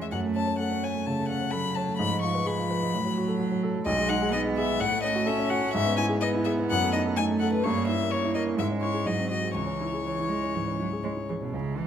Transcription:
Already playing: grand piano E2 C#4 G#4 C#5, cello G#3
0.00 grand piano G#3, violin E5
0.11 grand piano F#2, cello A3, violin F#5
0.24 grand piano A3
0.36 grand piano C#4, violin A5
0.47 grand piano C#5
0.59 cello A3, grand piano A4, violin F#5
0.71 grand piano C#4
0.83 grand piano C#5, violin G#5
0.94 grand piano A3
1.06 grand piano C#3, cello A3, violin A5
1.19 grand piano A3
1.29 grand piano C#4, violin F#5
1.41 grand piano C#5
1.51 cello F#3, grand piano A4, violin B5
1.64 grand piano C#4
1.75 grand piano C#5, violin A5
1.89 grand piano A3
1.98 grand piano G#2, cello F3, violin B5
2.11 grand piano G#3
2.22 grand piano F4, violin C#6
2.35 grand piano B4
2.46 cello F3, grand piano G#4, violin B5
2.58 grand piano F4
2.71 grand piano B4
2.83 grand piano G#3
2.92 grand piano A2, cello F#3
3.06 grand piano F#3
3.18 grand piano F#4
3.28 grand piano A4
3.39 grand piano F#4
3.52 grand piano F#3
3.63 grand piano A4
3.75 grand piano F#3
3.86 grand piano B1, cello G#3, violin D#5
3.98 grand piano G#3
4.09 grand piano D#4, violin F#5
4.22 grand piano G#4
4.32 cello B3, grand piano D#4, violin D#5
4.45 grand piano G#3
4.57 grand piano G#4, violin E5
4.69 grand piano G#3
4.80 grand piano A2, cello A3, violin F#5
4.91 grand piano A3
5.04 grand piano C#4, violin D#5
5.15 grand piano F#4
5.26 cello C#4, grand piano A4, violin E5
5.39 grand piano C#4
5.50 grand piano F#4, violin F#5
5.62 grand piano A3
5.74 grand piano G#2, violin E5
5.85 grand piano B3
5.97 grand piano E4, violin G#5
6.09 grand piano G#4
6.21 cello B3, grand piano B4, violin D#5
6.35 grand piano E4
6.45 grand piano G#4, violin E5
6.59 grand piano B3
6.71 grand piano F#2, violin F#5
6.82 grand piano A3
6.93 grand piano D#4, violin D#5
7.06 grand piano A4
7.16 cello A3, grand piano D#4, violin G#5
7.30 grand piano A3
7.39 grand piano A4, violin F#5
7.53 grand piano A3, violin B4
7.64 grand piano G2, cello A#3, violin C#5
7.77 grand piano C#4
7.88 grand piano E4, violin E5
8.01 grand piano A#4
8.11 cello A#3, violin C#5, grand piano C#5
8.24 grand piano E4
8.35 grand piano A#4, violin D#5
8.47 grand piano C#4
8.57 grand piano G#2, cello G#3, violin E5
8.71 grand piano C#4
8.81 grand piano E4, violin C#5
8.93 grand piano G#4
9.06 grand piano G#2, cello F#3, violin D#5
9.18 grand piano C4
9.30 grand piano F#4, violin D#5
9.43 grand piano G#4
9.54 grand piano C#2, cello E3, violin C#5
9.67 grand piano C#4
9.81 grand piano E4
9.93 grand piano G#4
10.05 cello E3, grand piano C#5
10.19 grand piano E4
10.28 cello G#3, grand piano G#4
10.43 grand piano C#4
10.55 grand piano G#2, cello E3
10.68 grand piano C#4
10.80 cello F#3, grand piano E4
10.93 grand piano G#4
11.03 cello G#3, grand piano C#5
11.17 grand piano E4
11.29 cello E3, grand piano G#4
11.41 cello B2, grand piano C#4
11.54 grand piano C#2, cello C#3, violin E4
11.78 cello E3

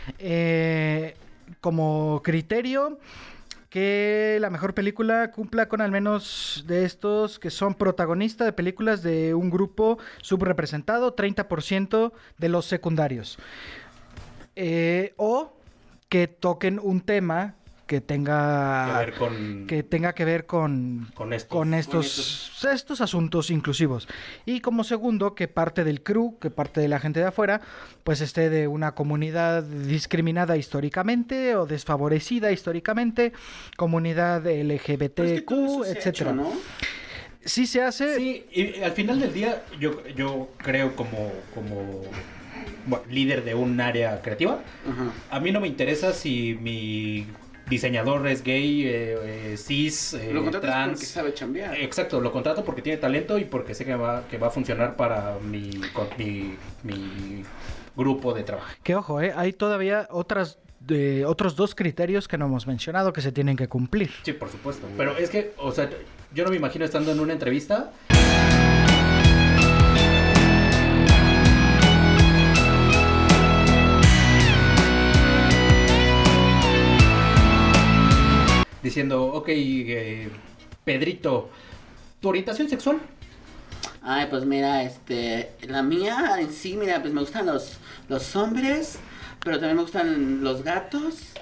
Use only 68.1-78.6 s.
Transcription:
Already playing: clean electric guitar B3
68.11 fingered electric bass E1, distorted electric guitar E2 B2, overdriven electric guitar E3 G#3, clean electric guitar F#3, lead electric guitar G#5, kick, crash
68.15 distorted electric guitar E3, overdriven electric guitar B3 E4
68.50 fingered electric bass B1, distorted electric guitar B2 E3, clean electric guitar B3, open hi-hat
68.85 fingered electric bass E1, distorted electric guitar E2 B2 E3, lead electric guitar F#5, snare, open hi-hat
69.20 distorted electric guitar E3, lead electric guitar G#5
69.24 fingered electric bass E1, distorted electric guitar B2, clean electric guitar E4, kick, open hi-hat
69.58 fingered electric bass E1, distorted electric guitar E2 B2, clean electric guitar B3, lead electric guitar E5, open hi-hat
69.62 distorted electric guitar E3
69.80 kick
69.95 fingered electric bass E1, distorted electric guitar E3, overdriven electric guitar B3 E4, lead electric guitar A5, open hi-hat
69.99 distorted electric guitar B2, overdriven electric guitar E3 G#3
70.33 fingered electric bass E1, distorted electric guitar E2 B2 E3, overdriven electric guitar E3 G#3 B3 E4, clean electric guitar E4, snare, open hi-hat
70.71 fingered electric bass E1, distorted electric guitar B2 E3, clean electric guitar B3, open hi-hat
71.07 fingered electric bass E1, distorted electric guitar E2 B2 E3, overdriven electric guitar E3 G#3 B3, clean electric guitar F#3, lead electric guitar G#5, kick, open hi-hat
71.11 overdriven electric guitar E4
71.45 fingered electric bass B1, distorted electric guitar B2 E3, clean electric guitar B3, kick, open hi-hat
71.79 fingered electric bass E1, distorted electric guitar E2 B2, lead electric guitar F#5, snare, open hi-hat
71.83 distorted electric guitar E3, clean electric guitar G#4
72.18 fingered electric bass E1, distorted electric guitar B2 E3, clean electric guitar E4, lead electric guitar G#5, kick, open hi-hat
72.39 snare
72.54 fingered electric bass E1, distorted electric guitar E2 B2 E3, clean electric guitar B3, lead electric guitar E5, open hi-hat
72.90 distorted electric guitar E3, overdriven electric guitar B3 E4, lead electric guitar E5, open hi-hat
72.94 fingered electric bass E1, distorted electric guitar B2, overdriven electric guitar E3 G#3, clean electric guitar G#4
73.29 fingered electric bass E1, distorted electric guitar E2 B2 E3, overdriven electric guitar E3 G#3 B3, clean electric guitar E4, snare, open hi-hat
73.34 overdriven electric guitar E4
73.67 fingered electric bass E1, distorted electric guitar B2 E3, clean electric guitar B3, open hi-hat
74.02 fingered electric bass B1, overdriven electric guitar B2 D#3 F#3, distorted electric guitar B2 F#3 B3, clean electric guitar D#3, lead electric guitar B5, kick, crash
74.07 overdriven electric guitar B3 D#4
74.40 fingered electric bass F#1, distorted electric guitar F#3 B3, clean electric guitar B3, lead electric guitar F#5, open hi-hat
74.77 fingered electric bass B1, distorted electric guitar B2 F#3 B3, clean electric guitar F#4, snare, open hi-hat
75.14 fingered electric bass B1, distorted electric guitar F#3 B3, clean electric guitar C#4, kick, open hi-hat
75.33 snare
75.51 fingered electric bass B1, distorted electric guitar B2 F#3 B3, clean electric guitar B3, lead electric guitar B5, open hi-hat
75.70 kick
75.88 fingered electric bass B1, overdriven electric guitar B2 D#3 F#3 B3 D#4, distorted electric guitar F#3 B3, clean electric guitar F#4, lead electric guitar B4, open hi-hat
76.25 fingered electric bass B1, overdriven electric guitar B2 D#3 F#3 B3 D#4, distorted electric guitar B2 F#3 B3, clean electric guitar C#4, snare, open hi-hat
76.62 fingered electric bass B1, distorted electric guitar F#3 B3, clean electric guitar B3, open hi-hat
76.69 lead electric guitar A4
76.99 fingered electric bass A1, overdriven electric guitar A2 E3 A3 C#4 E4, distorted electric guitar A2 E3 A3, clean electric guitar E3, lead electric guitar E5, kick, open hi-hat
77.36 fingered electric bass E1, clean electric guitar E3, distorted electric guitar E3 A3, kick, open hi-hat
77.73 fingered electric bass A1, distorted electric guitar A2 E3 A3, clean electric guitar C#4, snare, open hi-hat
78.11 fingered electric bass C#2, distorted electric guitar E3 A3, clean electric guitar B3, kick, open hi-hat
78.31 snare
78.47 fingered electric bass B1, overdriven electric guitar B2 F#3 B3 C#4, distorted electric guitar B2 F#3 B3, clean electric guitar F#3, lead electric guitar C#5, open hi-hat

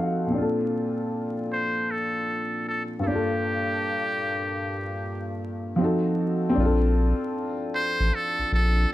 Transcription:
Already playing: upright piano F3 C4 D#4 F#4 A4 F5 F#5
0.26 upright piano A#2 C4
0.34 upright piano D4 F4
0.42 upright piano A4
1.53 muted trumpet C5
1.91 muted trumpet A4
2.68 muted trumpet A4
2.99 upright piano G2 A#3, muted trumpet A4
3.07 upright piano D4 F4, muted trumpet G4
3.15 upright piano A4
5.76 upright piano F3 C4
5.80 upright piano D#4 F#4 A4
6.49 upright piano C4
6.55 sub bass A#1, upright piano D4
6.60 upright piano F4
6.65 upright piano A4
7.76 muted trumpet C5
8.00 sub bass A1
8.15 muted trumpet A4
8.39 sub bass A#1
8.52 sub bass A#1, muted trumpet A4

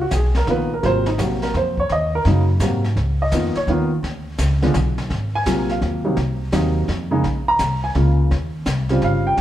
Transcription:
0.01 grand piano F#4
0.11 upright bass B1, grand piano G4, kick, snare, hi-hat pedal
0.15 grand piano G#4
0.35 grand piano A#4, snare
0.47 upright bass A#1, grand piano D#3 A#3 B3 F4 B4, kick, snare
0.74 grand piano A#4
0.83 upright bass G#1, grand piano C3 F#3 A#3 F4 C5, brush sweep, kick, snare
1.06 grand piano D#4, snare
1.18 upright bass A#1, grand piano C3 F#3 A#3 F#4, kick, snare, hi-hat pedal
1.42 grand piano A#4, snare
1.54 upright bass F2, grand piano C5, kick, snare
1.77 grand piano C#5, kick
1.89 upright bass D#2, grand piano D#5, brush sweep, kick, snare
2.15 grand piano A#4
2.25 upright bass F#2, grand piano C#3 F#3 A#3 D#4, kick, snare
2.60 upright bass G#2, grand piano C3 F#3 A#3 F#4, kick, snare, hi-hat pedal
2.84 snare
2.96 upright bass C#2, brush sweep, kick, snare
3.22 grand piano D#5
3.31 upright bass F2, grand piano D#3 A#3 B3 F4, kick, snare, hi-hat pedal
3.55 grand piano C#5, muted upright bass stroke, snare
3.67 upright bass D#2, grand piano D#3 A#3 B3 F4, kick, snare
4.03 upright bass D2, brush sweep, kick, snare
4.38 upright bass C#2, kick, snare, hi-hat pedal
4.62 grand piano D3 G#3 B3 F4, snare
4.74 upright bass B1, kick, snare, hi-hat pedal
4.98 snare
5.10 upright bass G#1, brush sweep, kick, snare
5.35 grand piano G#5
5.46 upright bass A#1, grand piano C3 F#3 A#3 F4, kick, snare, hi-hat pedal
5.69 grand piano F5, snare
5.82 upright bass D#2, kick, snare
6.05 grand piano C3 F#3 A#3 D#4
6.17 upright bass C2, brush sweep, kick, snare
6.52 upright bass D#2, grand piano C3 F#3 A#3 D#4, kick, snare, hi-hat pedal
6.88 upright bass F2, kick, snare
7.11 grand piano C#3 G#3 A#3 D#4
7.24 upright bass A#1, brush sweep, kick, snare
7.48 grand piano A#5
7.59 upright bass C2, kick, snare, hi-hat pedal
7.84 grand piano G#5
7.95 upright bass C#2, grand piano C#3 G#3 A#3 F4, kick, snare
8.31 upright bass D#2, brush sweep, kick, snare
8.66 upright bass C2, kick, snare, hi-hat pedal
8.89 grand piano C#3 G3 C4 F4, snare
9.02 upright bass G1, grand piano F5, kick, snare
9.27 grand piano G5
9.37 brush sweep, kick, snare

